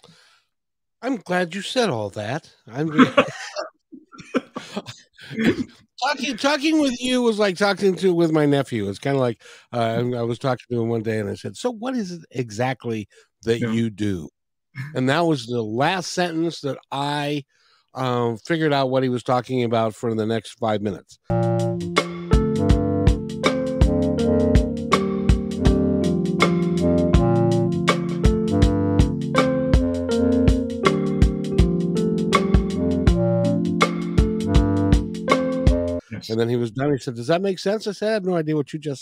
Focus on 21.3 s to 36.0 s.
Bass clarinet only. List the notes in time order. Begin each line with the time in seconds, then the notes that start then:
Already playing: A#2
21.81 G2
22.34 G2
22.55 G2
23.82 F2
24.19 F2
24.78 F2
25.29 F2
25.51 F2
26.78 F2
27.15 A#2
27.74 G2
28.26 G2
28.47 G2
29.74 F2
30.11 F2
30.70 F2
32.71 F2
33.07 A#2
33.67 G2
34.19 G2
34.41 G2
35.67 F2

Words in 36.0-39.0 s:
Yes. And then he was done. He said, "Does that make sense?" I said, "I have no idea what you just